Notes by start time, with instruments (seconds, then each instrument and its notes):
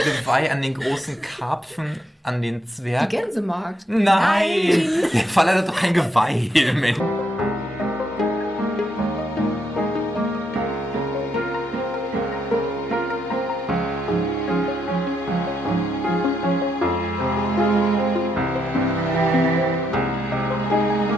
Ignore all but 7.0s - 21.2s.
Already playing: grand piano C2 G2 E4 G4, string section G3 E4 C5
7.00 grand piano G3, synth pluck C5
7.19 synth pluck C5
7.38 grand piano C2, string section G#3 D#4 A#4, cello G#3, synth pluck G#4
7.79 grand piano C3, cello G#3, synth pluck D#5
8.00 synth pluck C5
8.17 cello G#3, grand piano D#4 G#4, synth pluck G#4
8.40 synth pluck G#5
8.58 cello G#3, grand piano A#3
8.79 synth pluck G#4
8.97 grand piano D#2, cello G#3
9.18 synth pluck D#5
9.37 grand piano A#2, cello G#3, synth pluck D#4
9.76 cello G#3, grand piano D#4 G#4, synth pluck A#4
9.95 synth pluck D#4
10.15 cello G#3, grand piano A#3, synth pluck D#5
10.35 synth pluck D#5
10.53 grand piano C#2, cello A#3, string section C4 F4, synth pluck A#4
10.94 grand piano C#3, cello A#3, synth pluck F5
11.15 synth pluck C#5
11.34 cello A#3, grand piano F4 A#4, synth pluck A#4
11.54 synth pluck A#5
11.73 cello A#3, grand piano C4
11.94 synth pluck A#4
12.13 grand piano C#2, cello A#3
12.32 synth pluck A#5
12.51 grand piano C#3, cello A#3, synth pluck A#4
12.90 cello A#3, grand piano F4 A#4, synth pluck F5
13.10 synth pluck A#4
13.30 cello A#3, grand piano C4, synth pluck A#5
13.50 synth pluck A#5
13.67 grand piano C#2, cello F3, synth pluck C#4, string section C#4 G#4
14.08 grand piano G#2, cello F3, synth pluck G#4
14.28 synth pluck F4
14.48 cello F3, synth pluck C#4, grand piano F4 G#4
14.68 synth pluck C#5
14.88 cello F3, grand piano C#4
15.07 synth pluck C#4
15.27 grand piano C#2, cello F3
15.47 synth pluck C#5
15.65 grand piano G#2, cello F3, synth pluck C#4
16.04 cello F3, grand piano F4 G#4, synth pluck G#4
16.24 synth pluck C#4
16.43 cello F3, grand piano C#4, synth pluck C#5
16.62 synth pluck C#5
16.81 grand piano F2, cello G#3, string section C4 F4, synth pluck F4
17.19 grand piano C3, synth pluck C5
17.37 synth pluck G#4
17.57 synth pluck F4, grand piano F4 G#4
17.76 synth pluck F5
17.97 grand piano C4
18.16 synth pluck F4
18.35 grand piano C2, cello E3, string section E4 G4
18.56 synth pluck C5
18.75 grand piano G2, synth pluck C4
19.14 grand piano E4 G4, synth pluck G4
19.34 synth pluck C4
19.53 grand piano C4, synth pluck C5
19.74 synth pluck C5
19.92 grand piano C2, cello G#3, string section A#3 D#4 G#4, synth pluck G#4
20.31 grand piano C3, synth pluck D#5
20.50 synth pluck C5
20.70 grand piano D#4 G#4, synth pluck G#4
20.90 synth pluck G#5
21.09 grand piano A#3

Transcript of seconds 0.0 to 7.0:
Geweih, an den großen Karpfen, an den Die Zwerg. Gänsemarkt. Nein! Der Fall hat doch kein Geweih, Mensch.